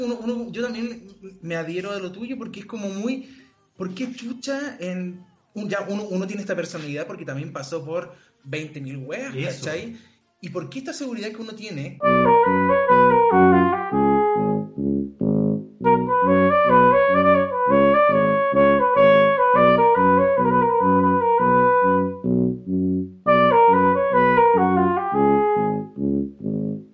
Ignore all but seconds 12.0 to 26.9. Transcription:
<<
  \new Staff \with { instrumentName = "Flugelhorn" } { \time 9/8 \tempo 4. = 96 d''8 ais'8 b'8 cis''8 b'8 ais'8 fis'8 eis'8 g'8 | gis'4. r2. | ais'8 b'8 cis''8 d''8 b'8 cis''8 d''32 r32 d''16 cis''16. cis''32 b'8 | cis''8 d''8 cis''4 cis''8 b'8 cis''4 b'8 |
d''8 ais'8 b'8 cis''8 b'32 ais'32 b'16 ais'32 b'32 ais'16 b'8 b'8 ais'8 | b'4. r2. | d''8 ais'8 b'8 cis''8 b'8 ais'8 fis'8 eis'8 g'8 | gis'4. r2. | }
  \new Staff \with { instrumentName = "Tuba" } { \clef bass \time 9/8 b,,4 fis,4 b,,4 fis,4. | cis,4 gis,,4 cis,4 gis,,4. | b,,4 fis,4 b,,4 fis,4. | cis,4 gis,,4 cis,4 gis,,4. |
b,,4 fis,4 b,,4 fis,4. | b,,4 fis,4 b,,4 fis,4. | b,,4 fis,4 b,,4 fis,4. | cis,4 gis,,4 cis,4 gis,,4. | }
>>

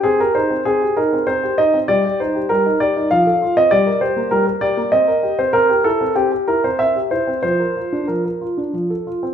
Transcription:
\new Staff \with { instrumentName = "Grand piano" } { \time 3/4 \key c \minor \tempo 4 = 98 << { aes'16 bes'16 c''8 aes'8 bes'8 c''8 ees''8 | \key c \dorian d''8 c''8 bes'8 d''8 f''8. ees''16 | d''8 c''8 bes'8 d''8 ees''8. c''16 | bes'8 a'8 g'8 bes'16 c''16 e''8 c''8 |
c''4 bes'4 r4 | } \\ { c'16 g'16 ees'16 c'16 c'16 g'16 ees'16 c'16 c'16 g'16 ees'16 c'16 | g16 g'16 ees'16 g'16 g16 ees'16 g'16 ees'16 f16 a'16 f'16 c'16 | g16 bes'16 g'16 bes16 g16 r16 g'16 bes16 c'16 bes'16 g'16 c'16 | c'16 g'16 e'16 c'16 c'16 r16 e'16 c'16 c'16 g'16 e'16 c'16 |
f16 bes'16 f'16 d'16 f16 bes'16 f'16 d'16 f16 a'16 f'16 c'16 | } >> }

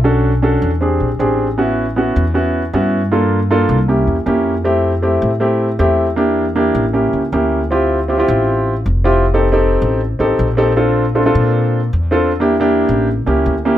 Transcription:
<<
  \new Staff \with { instrumentName = "Grand piano" } { \time 4/4 \key a \phrygian \tempo 4 = 157 <cis' d' fis' a'>8. r16 <cis' d' fis' a'>8. r16 <bis d' g' gis'>8. r16 <bis d' g' gis'>8. r16 | <b cis' e' fis'>8. r16 <b cis' e' fis'>8. r16 <b cis' e' fis'>8. r16 <b cis' e' fis'>8. r16 | <bes d' f' a'>8. r16 <bes d' f' a'>8. r16 <bes des' e' g'>8. r16 <bes des' e' g'>8. r16 | <a c' e' g'>8. r16 <a c' e' g'>8. r16 <a c' e' g'>8. r16 <a c' e' g'>8. r16 |
<bes d' e' g'>8. r16 <bes d' e' g'>8. r16 <bes cis' e' g'>8. r16 <bes cis' e' g'>8. r16 | \key d \minor <c' e' f' g'>8. r16 <c' e' f' g'>16 <c' e' f' g'>4. r8. <c' e' f' g'>8 | r16 <c' ees' g' a'>16 r16 <c' ees' g' a'>4~ <c' ees' g' a'>16 r8 <c' ees' g' a'>8. r16 <c' ees' g' a'>16 r16 | <c' d' f' a'>8. r16 <c' d' f' a'>16 <c' d' f' a'>4. r8. <c' d' f' a'>8 |
r16 <bes d' e' g'>16 r16 <bes d' e' g'>4~ <bes d' e' g'>16 r8 <bes cis' e' g'>8. r16 <bes cis' e' g'>16 r16 | }
  \new Staff \with { instrumentName = "Upright bass" } { \clef bass \time 4/4 \key a \phrygian b,,4. e,4 bes,,8 a,,4~ | a,,4. e,4. g,4~ | g,4. c,4 e,8 f,4~ | f,4. a,4. e,4~ |
e,4. a,,4 cis,8 d,4~ | \key d \minor d,4. a,,4. f,,4~ | f,,4. a,,4 a,,8 bes,,4~ | bes,,4. bes,4. e,4~ |
e,4. a,,4 cis,8 d,4 | }
>>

